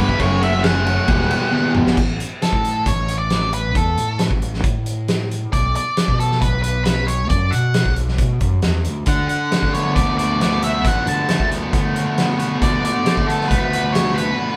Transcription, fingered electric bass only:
0.09 0.19 G1 medium
0.20 0.98 F#1 medium
1.09 1.28 E1 loud
1.76 1.85 E1 medium
1.86 1.96 G1 medium
1.97 2.17 A1 medium
2.53 2.88 A2 medium
2.87 3.75 A1 loud
3.75 3.95 E2 medium
3.98 4.27 A2 medium
4.31 4.60 A1 medium
4.64 5.42 A2 medium
5.54 5.73 B1 medium
6.09 6.44 B2 medium
6.42 7.31 B1 loud
7.31 7.50 F#2 medium
7.53 7.82 B2 medium
7.86 8.15 B1 loud
8.18 8.38 B2 medium
8.41 8.61 F#2 medium
8.64 8.84 E2 medium
8.86 9.06 D2 medium
9.07 9.27 D2 medium
9.63 9.98 D3 medium
9.96 10.85 D2 loud
10.85 11.05 A1 medium
11.07 11.36 D3 medium
11.40 11.69 D2 medium
11.74 12.51 D3 medium
12.62 12.81 D2 medium
13.18 13.53 D3 medium
13.51 14.28 D2 loud

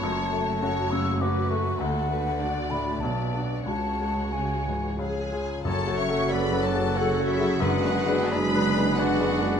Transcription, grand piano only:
0.03 1.76 F#2 medium
0.33 0.80 A3 medium
0.62 0.89 C#4 soft
0.62 0.89 F#4 medium
0.92 1.39 C#3 medium
1.21 1.48 C#4 medium
1.21 1.48 F#4 medium
1.50 1.80 A3 medium
1.81 2.99 D2 medium
2.09 2.59 A3 soft
2.40 2.68 D4 soft
2.40 2.68 F#4 soft
2.71 3.03 A2 soft
3.03 3.65 B1 medium
3.34 3.63 D4 soft
3.34 3.64 F#4 soft
3.66 4.95 C#2 soft
4.00 4.54 G#3 soft
4.35 4.64 F#4 soft
4.68 5.00 G#2 soft
4.99 5.63 C#2 soft
5.31 5.61 F4 soft
5.31 5.62 G#4 soft
5.65 5.86 F#2 medium
5.87 6.07 F#3 soft
5.87 6.07 F#4 soft
5.87 6.07 A4 soft
6.09 6.29 F#3 soft
6.09 6.29 F#4 soft
6.09 6.30 A4 medium
6.31 6.50 F#3 soft
6.31 6.51 F#4 soft
6.31 6.52 A4 medium
6.51 6.72 F#3 medium
6.51 6.73 F#4 medium
6.51 6.73 A4 medium
6.74 6.95 F#3 soft
6.74 6.95 F#4 soft
6.74 6.95 A4 medium
6.96 7.16 F#3 medium
6.96 7.16 F#4 medium
6.96 7.16 A4 medium
7.19 7.38 F#3 medium
7.19 7.39 F#4 medium
7.19 7.39 A4 medium
7.40 7.60 F#3 soft
7.40 7.60 F#4 medium
7.40 7.60 A4 medium
7.60 7.83 F#2 medium
7.83 8.06 G#3 soft
7.83 8.06 D4 soft
7.83 8.06 B4 medium
8.07 8.30 G#3 medium
8.07 8.30 D4 medium
8.07 8.30 B4 medium
8.32 8.53 G#3 soft
8.32 8.53 D4 soft
8.32 8.53 B4 soft
8.54 8.75 G#3 medium
8.54 8.75 D4 medium
8.54 8.75 B4 medium
8.77 8.96 G#3 medium
8.77 8.96 D4 medium
8.77 8.97 B4 medium
8.97 9.18 G#3 medium
8.97 9.18 D4 medium
8.97 9.19 B4 medium
9.20 9.39 G#3 medium
9.20 9.40 D4 medium
9.20 9.40 B4 medium
9.41 9.59 G#3 medium
9.41 9.59 D4 medium
9.41 9.59 B4 medium

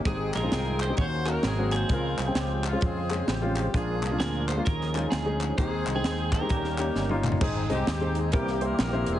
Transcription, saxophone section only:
0.05 0.33 C4 medium
0.05 0.33 D#4 medium
0.05 0.33 G#4 loud
0.34 0.94 C4 medium
0.34 0.94 D#4 medium
0.34 0.94 G#4 medium
0.97 1.40 F#4 medium
0.97 1.27 C5 loud
1.28 1.44 A#4 loud
1.44 1.87 C4 medium
1.44 1.87 D#4 medium
1.44 1.73 G#4 medium
1.74 1.90 C5 loud
1.90 2.65 F4 medium
1.90 2.19 A#4 loud
2.20 2.37 G#4 medium
2.38 2.65 G4 medium
2.66 2.82 F4 medium
2.83 3.28 C4 medium
2.83 3.70 F4 medium
2.83 3.29 G#4 medium
3.29 3.71 C4 medium
3.29 3.75 G4 medium
3.75 4.62 D4 medium
3.75 4.48 F4 medium
3.75 4.21 G#4 loud
4.22 4.49 A#4 medium
4.49 5.37 C#4 medium
4.49 5.37 F4 medium
4.49 5.36 G#4 medium
5.58 6.46 C4 medium
5.58 6.46 D#4 medium
5.58 6.46 G#4 loud
6.50 7.38 A#3 medium
6.50 7.38 C#4 medium
6.50 7.20 G4 medium
7.42 7.70 C4 medium
7.42 7.70 D#4 medium
7.42 7.68 G#4 loud
7.71 8.30 C4 medium
7.71 8.30 D#4 medium
7.71 8.17 G4 medium
8.17 8.34 G#4 medium
8.33 9.19 A#3 medium
8.33 9.19 E4 medium
8.33 8.62 G4 loud
8.63 8.80 A#4 loud
8.82 9.07 A#4 loud
9.09 9.19 C4 medium
9.09 9.19 F4 medium
9.09 9.19 G#4 loud

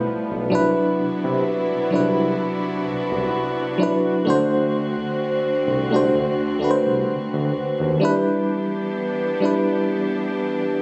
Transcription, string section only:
0.00 0.51 F3 medium
0.00 0.48 G3 medium
0.00 4.22 B3 medium
0.51 4.23 C3 medium
0.51 4.23 D4 medium
0.51 4.23 E4 medium
0.51 7.97 F#4 medium
4.26 7.98 D3 medium
4.26 7.98 A3 medium
4.26 7.98 C4 medium
8.01 10.82 E3 medium
8.01 10.82 B3 medium
8.01 10.82 D4 medium
8.01 10.82 G4 medium

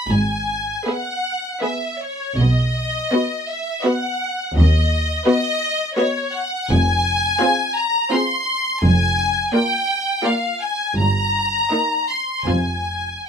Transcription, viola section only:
0.86 1.43 B3 medium
0.86 1.43 G#4 medium
1.62 2.19 B3 medium
1.62 2.19 G#4 medium
3.13 3.66 B3 medium
3.13 3.66 F#4 medium
3.84 4.37 B3 medium
3.84 4.38 F#4 medium
5.27 5.79 B3 medium
5.27 5.79 F#4 medium
5.97 6.51 B3 medium
5.97 6.51 F#4 medium
7.41 7.94 C4 medium
7.41 7.94 F4 medium
8.12 8.64 C4 medium
8.12 8.64 F4 medium
9.53 10.06 A#3 medium
9.53 10.06 F4 medium
10.24 10.78 A#3 medium
10.24 10.78 F4 medium
11.72 12.28 A#3 medium
11.72 12.28 D#4 medium
12.47 13.08 C4 soft
12.47 13.08 F4 soft

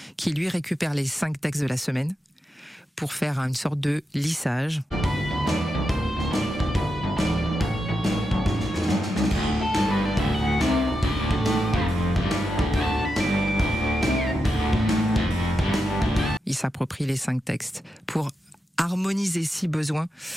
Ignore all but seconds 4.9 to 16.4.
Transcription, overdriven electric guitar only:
4.90 5.03 G2 medium
4.90 5.03 E3 medium
5.04 5.29 G2 medium
5.04 5.29 D3 medium
5.32 5.45 G2 medium
5.32 5.45 D3 medium
5.46 5.72 G2 medium
5.46 5.72 E3 medium
5.75 5.88 G2 medium
5.75 5.89 E3 medium
5.90 6.15 D2 medium
5.90 6.15 A2 medium
6.17 6.30 D2 medium
6.17 6.31 A2 medium
6.31 6.57 D2 medium
6.31 6.57 B2 medium
6.60 6.73 D2 medium
6.60 6.74 B2 medium
6.75 7.00 G2 medium
6.75 7.01 D3 medium
7.04 7.16 G2 medium
7.04 7.17 D3 medium
7.17 7.43 G2 medium
7.17 7.43 E3 medium
7.46 7.59 G2 medium
7.46 7.60 E3 medium
7.60 7.86 A2 medium
7.60 7.86 E3 loud
7.89 8.02 A2 medium
7.89 8.02 E3 medium
8.04 8.29 A2 medium
8.04 8.29 F#3 medium
8.31 8.45 A2 medium
8.31 8.45 F#3 medium
8.46 8.72 A2 medium
8.46 8.72 E3 medium
8.75 8.87 A2 medium
8.75 8.88 E3 medium
8.88 9.14 A2 medium
8.88 9.15 F#3 medium
9.17 9.31 A2 medium
9.17 9.31 F#3 medium
9.32 9.59 D2 medium
9.32 9.60 D3 loud
9.60 muted overdriven electric guitar stroke medium
9.75 10.17 G2 medium
9.75 10.18 G3 medium
10.18 10.59 D2 medium
10.18 10.60 D3 medium
10.60 10.87 C3 medium
10.60 10.88 C4 loud
10.88 11.00 D2 medium
11.03 11.30 D2 medium
11.03 11.31 D3 medium
11.31 11.73 A2 medium
11.31 11.74 A3 medium
11.73 12.16 F2 medium
11.73 12.16 F3 medium
12.16 12.58 G2 medium
12.16 12.59 G3 loud
12.59 12.73 D2 medium
12.59 12.74 D3 medium
12.74 13.00 D2 medium
12.74 13.02 D3 loud
13.01 muted overdriven electric guitar stroke medium
13.17 13.59 G2 medium
13.17 13.60 G3 loud
13.60 14.02 D2 medium
13.60 14.03 D3 medium
14.03 14.30 C3 medium
14.03 14.30 C4 medium
14.30 14.43 D2 medium
14.45 14.73 D2 medium
14.45 14.73 D3 loud
14.73 15.16 A2 medium
14.73 15.16 A3 medium
15.16 15.58 F2 medium
15.16 15.59 F3 loud
15.59 16.01 G2 loud
15.59 16.02 G3 loud
16.02 16.15 D2 medium
16.02 16.17 D3 medium
16.17 16.37 D2 medium
16.17 16.37 D3 loud

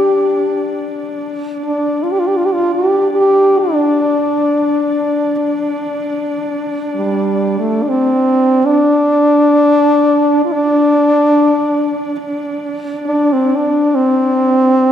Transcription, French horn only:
0.00 0.87 G4 medium
1.65 2.05 D4 medium
2.03 2.13 F4 medium
2.12 2.21 G4 medium
2.20 2.29 F4 medium
2.27 2.39 G4 medium
2.37 2.47 F4 medium
2.45 2.55 G4 medium
2.54 2.74 F4 medium
2.75 3.08 G4 medium
3.13 3.61 G4 medium
3.59 6.06 D4 medium
6.95 7.56 G3 medium
7.59 7.84 A3 medium
7.83 7.91 D4 medium
7.90 8.67 C4 medium
8.66 10.45 D4 medium
10.46 10.54 F4 medium
10.53 12.26 D4 medium
13.07 13.34 D4 medium
13.33 13.57 C4 medium
13.56 13.97 D4 medium
13.95 14.91 C4 medium

